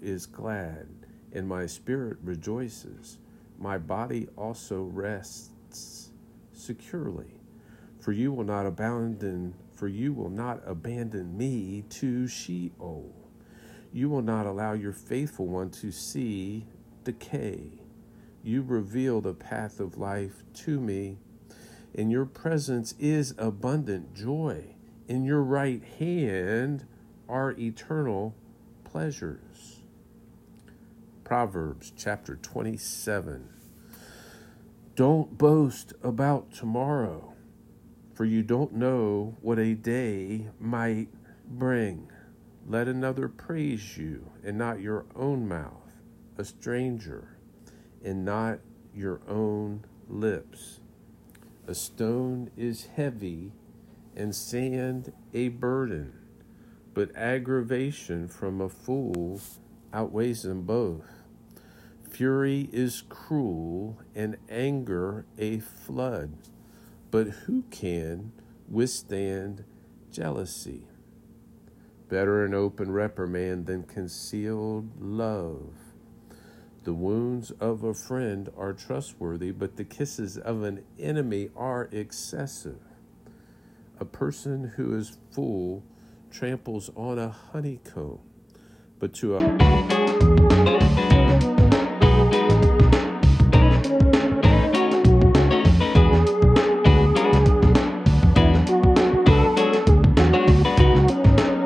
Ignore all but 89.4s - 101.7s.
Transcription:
Already playing: string section F#3 G#3 D4, tonewheel organ E4
89.47 muted fingered electric bass stroke
89.60 fingered electric bass D2, clean electric guitar G#3 D4 F#4 B4, tonewheel organ F#4, kick, snare, open hi-hat
89.90 clean electric guitar G#3 D4 F#4 C#5, tonewheel organ G#4, closed hi-hat
90.07 snare, closed hi-hat
90.21 fingered electric bass E2, kick, closed hi-hat
90.38 kick
90.50 fingered electric bass F#2, snare, closed hi-hat
90.66 clean electric guitar G#3 D4 F#4 C#5
90.81 fingered electric bass D2, kick, snare, open hi-hat
90.97 clean electric guitar G#3 D4 F#4 B4
91.10 fingered electric bass C#2, clean electric guitar G#3 D#4 F#4 B4, string section B3 D#4, tonewheel organ C#4, kick, closed hi-hat
91.28 fingered electric bass C#2, snare
91.41 tonewheel organ B3, closed hi-hat
91.58 fingered electric bass G#1, kick, snare
91.71 tonewheel organ C#4, snare, closed hi-hat
92.01 fingered electric bass B1, clean electric guitar G#3 D#4 F#4 B4, tonewheel organ G#4, kick, open hi-hat
92.32 clean electric guitar G#3 D#4 F#4 B4, closed hi-hat
92.49 fingered electric bass A1, snare, closed hi-hat
92.63 kick, closed hi-hat
92.80 fingered electric bass B1, kick, snare
92.93 snare, closed hi-hat
93.23 fingered electric bass C#2, kick, open hi-hat
93.40 fingered electric bass C2, kick, closed hi-hat
93.53 fingered electric bass B1, string section D#3 A3 C#4, clean electric guitar A3 C#4 D#4 B4, tonewheel organ D#4, kick, closed hi-hat
93.71 snare
93.84 tonewheel organ C#4, closed hi-hat
94.00 muted fingered electric bass stroke, kick
94.13 snare, closed hi-hat
94.31 muted fingered electric bass stroke
94.43 fingered electric bass A1, clean electric guitar A3 C#4 D#4 B4, tonewheel organ D#4, kick, snare, open hi-hat
94.73 clean electric guitar A3 C#4 D#4 C#5, tonewheel organ F#4, closed hi-hat
94.91 snare, closed hi-hat
95.04 fingered electric bass B1, kick, closed hi-hat
95.21 kick
95.34 fingered electric bass C#2, snare, closed hi-hat
95.51 clean electric guitar A3 C#4 D#4 C#5
95.65 fingered electric bass F2, kick, snare, open hi-hat
95.80 clean electric guitar A3 C#4 D#4 B4
95.95 fingered electric bass E2, string section F#3 B3 D4, clean electric guitar G#3 D4 F#4 B4, tonewheel organ G#4, kick, closed hi-hat
96.12 fingered electric bass E2, snare
96.27 closed hi-hat
96.42 fingered electric bass B1, kick
96.56 snare, closed hi-hat
96.85 fingered electric bass D2, clean electric guitar G#3 D4 F#4 B4, tonewheel organ G#4, kick, open hi-hat
97.16 clean electric guitar G#3 D4 F#4 B4, closed hi-hat
97.33 fingered electric bass C#2, snare, closed hi-hat
97.46 kick, closed hi-hat
97.62 fingered electric bass B1, kick, snare
97.75 snare, closed hi-hat
98.06 fingered electric bass D2, kick, open hi-hat
98.23 fingered electric bass F2, kick
98.36 fingered electric bass E2, clean electric guitar G#3 D4 F#4 B4, tonewheel organ E4, kick, closed hi-hat
98.54 snare
98.67 tonewheel organ F#4, closed hi-hat
98.83 muted fingered electric bass stroke, kick
98.96 snare, closed hi-hat
99.13 muted fingered electric bass stroke
99.26 fingered electric bass C#2, clean electric guitar G#3 D4 F#4 B4, tonewheel organ A4, kick, snare, open hi-hat
99.57 clean electric guitar G#3 D4 F#4 C#5, closed hi-hat
99.73 snare, closed hi-hat
99.87 fingered electric bass D2, tonewheel organ G#4, kick, closed hi-hat
100.04 kick
100.17 fingered electric bass E2, tonewheel organ F#4, snare, closed hi-hat
100.34 clean electric guitar G#3 D4 F#4 C#5
100.48 fingered electric bass D2, kick, snare, open hi-hat
100.65 clean electric guitar G#3 D4 F#4 B4
100.78 fingered electric bass C#2, clean electric guitar G#3 D#4 F#4 B4, string section B3 D#4, tonewheel organ F#4, kick, closed hi-hat
100.95 fingered electric bass C#2, snare
101.08 tonewheel organ C#4, closed hi-hat
101.24 fingered electric bass G#1, kick, snare
101.38 snare, closed hi-hat

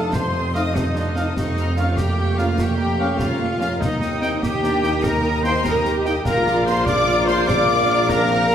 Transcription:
Already playing: tuba F1, double bass section F2, viola section D4, oboe A4, cello section A4, violin section A5 D#6, flute section A5
0.12 viola section C4, cello section C5, oboe C5, violin section F5 C6, flute section C6, concert bass drum, snare
0.34 violin section A5 D#6
0.54 french horn section A3 D#4, cello section D#5, oboe D#5, trumpet F5, violin section F5 C6 D#6, flute section D#6, snare
0.73 viola section C4, oboe D#4, cello section D#4, violin section D#5 A5 D#6, flute section D#5, concert bass drum, snare
0.95 viola section D4, violin section F5 C6, snare
1.15 french horn section A3 D#4, viola section C4, trumpet F5, violin section A5 D#6, snare
1.36 tuba F1, double bass section F2, oboe D#4, cello section D#4, flute section D#5, violin section D#5 F5 C#6, concert bass drum, snare
1.57 violin section A#5 F6, snare
1.76 french horn section A#3 C#4, oboe F4, cello section F4, flute section F5, trumpet F5, violin section F5 C#6, snare
1.95 viola section A#3, oboe G4, cello section G4, flute section G5, violin section G5 A#5 F6, concert bass drum, snare
2.19 violin section F5 C#6
2.37 french horn section A#3 C#4, cello section F4, oboe F4, flute section F5, trumpet F5, violin section F5 A#5 F6, snare
2.58 cello section G4, oboe G4, violin section F5 G5 C#6, flute section G5, concert bass drum, snare
2.78 violin section A#5 F6
2.98 french horn section A#3 C#4, violin section F5 C#6, trumpet F5
3.18 viola section C#4, cello section F4, oboe F4, violin section F5 A#5 F6, flute section F5, concert bass drum, snare
3.40 viola section A#3, violin section F5 C#6
3.59 french horn section A#3 C#4, viola section C#4, trumpet F5, violin section A#5 F6, snare
3.79 tuba D#2, double bass section D#2, viola section C4, cello section D#4, oboe D#4, flute section D#5, violin section D#5 A#5, concert bass drum, snare
4.01 viola section A#3, violin section G5 D#6, snare
4.21 french horn section A#3 D#4, viola section C4, violin section D#5 A#5, trumpet G5, snare
4.41 viola section A#3, cello section G4, oboe G4, violin section G5 D#6, flute section G5, concert bass drum, snare
4.63 viola section D4, violin section D#5 A#5, snare
4.82 french horn section A#3 D#4, viola section D#4, trumpet G5, violin section G5 D#6, snare
5.03 oboe A#4, cello section A#4, violin section D#5 A#5, flute section A#5, concert bass drum, snare
5.24 violin section G5 D#6
5.43 french horn section A#3 D#4, oboe C5, cello section C5, violin section D#5 A#5 C6, trumpet G5, flute section C6, snare
5.64 viola section G4, oboe A#4, cello section A#4, violin section G5 A#5 D#6, flute section A#5, concert bass drum, snare
5.85 violin section D#5 A#5, snare
6.05 french horn section A#3 D#4, trumpet G5, violin section G5 D#6, snare
6.25 tuba A#1, double bass section A#1, french horn section A#3 D4, viola section F4, cello section A#4, oboe A#4, trumpet F5, violin section F5 A#5, flute section A#5, concert bass drum, snare, crash
6.47 violin section D5 D6, snare
6.65 oboe C5, cello section C5, violin section F5 A#5 C6, flute section C6, snare
6.86 french horn section A#3 D4, oboe D5, cello section D5, violin section D5 D6, trumpet F5, flute section D6, concert bass drum, snare
7.08 violin section F5 A#5
7.27 oboe C5, cello section C5, violin section D5 C6 D6, flute section C6, snare
7.46 french horn section A#3 D4, oboe D5, cello section D5, violin section F5 A#5 D6, trumpet F5, flute section D6, concert bass drum, snare
7.67 violin section D5 D6
7.89 violin section F5 A#5
8.08 french horn section A#3 D4, viola section D4, cello section A#4, oboe A#4, violin section D5 A#5 D6, trumpet F5, flute section A#5, concert bass drum, snare
8.28 viola section C4, violin section A#5
8.32 violin section F5
8.49 viola section D4, snare

